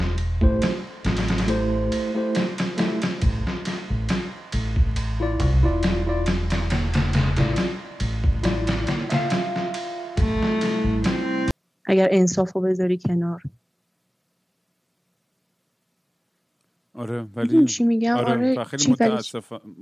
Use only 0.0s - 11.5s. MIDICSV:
0, 0, Header, 1, 6, 480
1, 0, Start_track
1, 0, Tempo, 869565
1, 1779, Time_signature, 4, 2, 24, 8
1, 6352, End_track
2, 0, Start_track
2, 0, Title_t, "Tine electric piano"
2, 0, Program_c, 0, 4
2, 227, Note_on_c, 0, 57, 75
2, 231, Note_on_c, 0, 64, 69
2, 236, Note_on_c, 0, 67, 70
2, 239, Note_on_c, 0, 72, 81
2, 382, Note_off_c, 0, 57, 0
2, 385, Note_off_c, 0, 64, 0
2, 387, Note_off_c, 0, 67, 0
2, 388, Note_off_c, 0, 72, 0
2, 813, Note_on_c, 0, 57, 82
2, 818, Note_on_c, 0, 64, 78
2, 823, Note_on_c, 0, 67, 75
2, 826, Note_on_c, 0, 72, 95
2, 1155, Note_off_c, 0, 57, 0
2, 1158, Note_off_c, 0, 64, 0
2, 1160, Note_off_c, 0, 67, 0
2, 1162, Note_off_c, 0, 72, 0
2, 1183, Note_on_c, 0, 57, 71
2, 1189, Note_on_c, 0, 64, 69
2, 1193, Note_on_c, 0, 67, 65
2, 1198, Note_on_c, 0, 72, 75
2, 1340, Note_off_c, 0, 57, 0
2, 1344, Note_off_c, 0, 64, 0
2, 1346, Note_off_c, 0, 67, 0
2, 1348, Note_off_c, 0, 72, 0
2, 1531, Note_on_c, 0, 57, 85
2, 1535, Note_on_c, 0, 64, 83
2, 1542, Note_on_c, 0, 67, 82
2, 1544, Note_on_c, 0, 76, 93
2, 1644, Note_off_c, 0, 57, 0
2, 1647, Note_off_c, 0, 64, 0
2, 1650, Note_off_c, 0, 67, 0
2, 1651, Note_off_c, 0, 76, 0
2, 2870, Note_on_c, 0, 64, 88
2, 2876, Note_on_c, 0, 65, 81
2, 2884, Note_on_c, 0, 74, 96
2, 3024, Note_off_c, 0, 64, 0
2, 3027, Note_off_c, 0, 65, 0
2, 3031, Note_off_c, 0, 74, 0
2, 3108, Note_on_c, 0, 64, 86
2, 3114, Note_on_c, 0, 65, 83
2, 3120, Note_on_c, 0, 74, 96
2, 3317, Note_off_c, 0, 64, 0
2, 3320, Note_off_c, 0, 65, 0
2, 3324, Note_off_c, 0, 74, 0
2, 3347, Note_on_c, 0, 64, 86
2, 3352, Note_on_c, 0, 65, 80
2, 3361, Note_on_c, 0, 74, 101
2, 3440, Note_off_c, 0, 64, 0
2, 3442, Note_off_c, 0, 65, 0
2, 3447, Note_off_c, 0, 74, 0
2, 4068, Note_on_c, 0, 64, 77
2, 4073, Note_on_c, 0, 65, 71
2, 4080, Note_on_c, 0, 74, 79
2, 4223, Note_off_c, 0, 64, 0
2, 4226, Note_off_c, 0, 65, 0
2, 4229, Note_off_c, 0, 74, 0
2, 4653, Note_on_c, 0, 64, 87
2, 4658, Note_on_c, 0, 65, 74
2, 4665, Note_on_c, 0, 74, 93
2, 4995, Note_off_c, 0, 64, 0
2, 4998, Note_off_c, 0, 65, 0
2, 5001, Note_off_c, 0, 74, 0
2, 5019, Note_on_c, 0, 76, 87
2, 5030, Note_on_c, 0, 65, 72
2, 5045, Note_on_c, 0, 77, 93
2, 5601, Note_off_c, 0, 76, 0
2, 5606, Note_off_c, 0, 65, 0
2, 5614, Note_off_c, 0, 77, 0
2, 6352, End_track
3, 0, Start_track
3, 0, Title_t, "Cello"
3, 0, Program_c, 1, 42
3, 5621, Note_on_c, 1, 57, 105
3, 6078, Note_off_c, 1, 57, 0
3, 6102, Note_on_c, 1, 60, 94
3, 6352, Note_off_c, 1, 60, 0
3, 6352, End_track
4, 0, Start_track
4, 0, Title_t, "Ambient pad"
4, 0, Program_c, 2, 92
4, 5617, Note_on_c, 2, 64, 89
4, 5619, Note_on_c, 2, 55, 75
4, 5619, Note_on_c, 2, 57, 74
4, 5620, Note_on_c, 2, 48, 79
4, 6352, Note_off_c, 2, 48, 0
4, 6352, Note_off_c, 2, 55, 0
4, 6352, Note_off_c, 2, 57, 0
4, 6352, Note_off_c, 2, 64, 0
4, 6352, End_track
5, 0, Start_track
5, 0, Title_t, "Fingered electric bass"
5, 0, Program_c, 3, 33
5, 0, Note_on_c, 3, 28, 91
5, 204, Note_off_c, 3, 28, 0
5, 228, Note_on_c, 3, 33, 81
5, 325, Note_off_c, 3, 33, 0
5, 575, Note_on_c, 3, 33, 78
5, 1036, Note_off_c, 3, 33, 0
5, 1776, Note_on_c, 3, 33, 91
5, 1892, Note_off_c, 3, 33, 0
5, 2151, Note_on_c, 3, 33, 77
5, 2246, Note_off_c, 3, 33, 0
5, 2501, Note_on_c, 3, 33, 79
5, 2959, Note_off_c, 3, 33, 0
5, 2978, Note_on_c, 3, 36, 84
5, 3093, Note_off_c, 3, 36, 0
5, 3110, Note_on_c, 3, 28, 93
5, 4045, Note_off_c, 3, 28, 0
5, 4069, Note_on_c, 3, 33, 74
5, 4166, Note_off_c, 3, 33, 0
5, 4416, Note_on_c, 3, 33, 82
5, 4876, Note_off_c, 3, 33, 0
5, 5614, Note_on_c, 3, 33, 88
5, 5731, Note_off_c, 3, 33, 0
5, 5981, Note_on_c, 3, 33, 76
5, 6082, Note_off_c, 3, 33, 0
5, 6333, Note_on_c, 3, 33, 83
5, 6352, Note_off_c, 3, 33, 0
5, 6352, End_track
6, 0, Start_track
6, 0, Title_t, "Drums"
6, 0, Note_on_c, 9, 38, 51
6, 54, Note_off_c, 9, 38, 0
6, 98, Note_on_c, 9, 51, 62
6, 153, Note_off_c, 9, 51, 0
6, 228, Note_on_c, 9, 36, 84
6, 283, Note_off_c, 9, 36, 0
6, 341, Note_on_c, 9, 51, 81
6, 349, Note_on_c, 9, 38, 103
6, 396, Note_off_c, 9, 51, 0
6, 405, Note_off_c, 9, 38, 0
6, 577, Note_on_c, 9, 51, 62
6, 586, Note_on_c, 9, 38, 81
6, 632, Note_off_c, 9, 51, 0
6, 641, Note_off_c, 9, 38, 0
6, 644, Note_on_c, 9, 51, 62
6, 653, Note_on_c, 9, 38, 80
6, 699, Note_off_c, 9, 51, 0
6, 708, Note_off_c, 9, 38, 0
6, 709, Note_on_c, 9, 51, 62
6, 717, Note_on_c, 9, 38, 81
6, 763, Note_off_c, 9, 51, 0
6, 763, Note_on_c, 9, 51, 62
6, 771, Note_off_c, 9, 38, 0
6, 771, Note_on_c, 9, 38, 77
6, 818, Note_off_c, 9, 51, 0
6, 818, Note_on_c, 9, 51, 85
6, 826, Note_off_c, 9, 38, 0
6, 873, Note_off_c, 9, 51, 0
6, 1059, Note_on_c, 9, 51, 61
6, 1114, Note_off_c, 9, 51, 0
6, 1296, Note_on_c, 9, 51, 75
6, 1304, Note_on_c, 9, 38, 90
6, 1351, Note_off_c, 9, 51, 0
6, 1360, Note_off_c, 9, 38, 0
6, 1425, Note_on_c, 9, 51, 72
6, 1434, Note_on_c, 9, 38, 95
6, 1481, Note_off_c, 9, 51, 0
6, 1489, Note_off_c, 9, 38, 0
6, 1534, Note_on_c, 9, 51, 81
6, 1542, Note_on_c, 9, 38, 101
6, 1589, Note_off_c, 9, 51, 0
6, 1597, Note_off_c, 9, 38, 0
6, 1666, Note_on_c, 9, 51, 70
6, 1674, Note_on_c, 9, 38, 101
6, 1721, Note_off_c, 9, 51, 0
6, 1729, Note_off_c, 9, 38, 0
6, 1775, Note_on_c, 9, 51, 83
6, 1777, Note_on_c, 9, 36, 103
6, 1830, Note_off_c, 9, 51, 0
6, 1832, Note_off_c, 9, 36, 0
6, 1914, Note_on_c, 9, 38, 52
6, 1969, Note_off_c, 9, 38, 0
6, 2016, Note_on_c, 9, 51, 61
6, 2024, Note_on_c, 9, 38, 40
6, 2071, Note_off_c, 9, 51, 0
6, 2079, Note_off_c, 9, 38, 0
6, 2256, Note_on_c, 9, 51, 86
6, 2264, Note_on_c, 9, 38, 101
6, 2311, Note_off_c, 9, 51, 0
6, 2319, Note_off_c, 9, 38, 0
6, 2497, Note_on_c, 9, 51, 62
6, 2553, Note_off_c, 9, 51, 0
6, 2629, Note_on_c, 9, 36, 81
6, 2684, Note_off_c, 9, 36, 0
6, 2739, Note_on_c, 9, 51, 81
6, 2794, Note_off_c, 9, 51, 0
6, 2979, Note_on_c, 9, 36, 89
6, 2979, Note_on_c, 9, 51, 61
6, 3034, Note_off_c, 9, 36, 0
6, 3034, Note_off_c, 9, 51, 0
6, 3216, Note_on_c, 9, 51, 74
6, 3224, Note_on_c, 9, 38, 107
6, 3271, Note_off_c, 9, 51, 0
6, 3280, Note_off_c, 9, 38, 0
6, 3456, Note_on_c, 9, 51, 77
6, 3464, Note_on_c, 9, 38, 101
6, 3511, Note_off_c, 9, 51, 0
6, 3520, Note_off_c, 9, 38, 0
6, 3590, Note_on_c, 9, 51, 75
6, 3598, Note_on_c, 9, 38, 100
6, 3645, Note_off_c, 9, 51, 0
6, 3654, Note_off_c, 9, 38, 0
6, 3700, Note_on_c, 9, 51, 77
6, 3708, Note_on_c, 9, 38, 101
6, 3755, Note_off_c, 9, 51, 0
6, 3763, Note_off_c, 9, 38, 0
6, 3829, Note_on_c, 9, 51, 80
6, 3837, Note_on_c, 9, 38, 103
6, 3884, Note_off_c, 9, 51, 0
6, 3892, Note_off_c, 9, 38, 0
6, 3937, Note_on_c, 9, 51, 71
6, 3945, Note_on_c, 9, 38, 93
6, 3992, Note_off_c, 9, 51, 0
6, 4001, Note_off_c, 9, 38, 0
6, 4065, Note_on_c, 9, 51, 68
6, 4073, Note_on_c, 9, 38, 93
6, 4120, Note_off_c, 9, 51, 0
6, 4128, Note_off_c, 9, 38, 0
6, 4174, Note_on_c, 9, 51, 83
6, 4182, Note_on_c, 9, 38, 106
6, 4229, Note_off_c, 9, 51, 0
6, 4238, Note_off_c, 9, 38, 0
6, 4416, Note_on_c, 9, 51, 62
6, 4471, Note_off_c, 9, 51, 0
6, 4547, Note_on_c, 9, 36, 92
6, 4602, Note_off_c, 9, 36, 0
6, 4657, Note_on_c, 9, 51, 76
6, 4665, Note_on_c, 9, 38, 98
6, 4712, Note_off_c, 9, 51, 0
6, 4720, Note_off_c, 9, 38, 0
6, 4787, Note_on_c, 9, 51, 78
6, 4795, Note_on_c, 9, 38, 104
6, 4842, Note_off_c, 9, 51, 0
6, 4850, Note_off_c, 9, 38, 0
6, 4896, Note_on_c, 9, 51, 74
6, 4904, Note_on_c, 9, 38, 100
6, 4951, Note_off_c, 9, 51, 0
6, 4959, Note_off_c, 9, 38, 0
6, 5024, Note_on_c, 9, 51, 72
6, 5033, Note_on_c, 9, 38, 98
6, 5079, Note_off_c, 9, 51, 0
6, 5088, Note_off_c, 9, 38, 0
6, 5135, Note_on_c, 9, 51, 78
6, 5143, Note_on_c, 9, 38, 113
6, 5190, Note_off_c, 9, 51, 0
6, 5198, Note_off_c, 9, 38, 0
6, 5275, Note_on_c, 9, 38, 50
6, 5330, Note_off_c, 9, 38, 0
6, 5377, Note_on_c, 9, 51, 79
6, 5432, Note_off_c, 9, 51, 0
6, 5616, Note_on_c, 9, 36, 106
6, 5616, Note_on_c, 9, 51, 81
6, 5671, Note_off_c, 9, 36, 0
6, 5671, Note_off_c, 9, 51, 0
6, 5755, Note_on_c, 9, 38, 52
6, 5810, Note_off_c, 9, 38, 0
6, 5858, Note_on_c, 9, 51, 58
6, 5866, Note_on_c, 9, 38, 43
6, 5913, Note_off_c, 9, 51, 0
6, 5921, Note_off_c, 9, 38, 0
6, 6094, Note_on_c, 9, 51, 79
6, 6103, Note_on_c, 9, 38, 106
6, 6150, Note_off_c, 9, 51, 0
6, 6158, Note_off_c, 9, 38, 0
6, 6335, Note_on_c, 9, 51, 68
6, 6352, Note_off_c, 9, 51, 0
6, 6352, End_track
0, 0, End_of_file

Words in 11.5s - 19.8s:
اگر انصاف رو بذاری کنار. آره ولی چی میگم؟ آره, آره خیلی متاسف...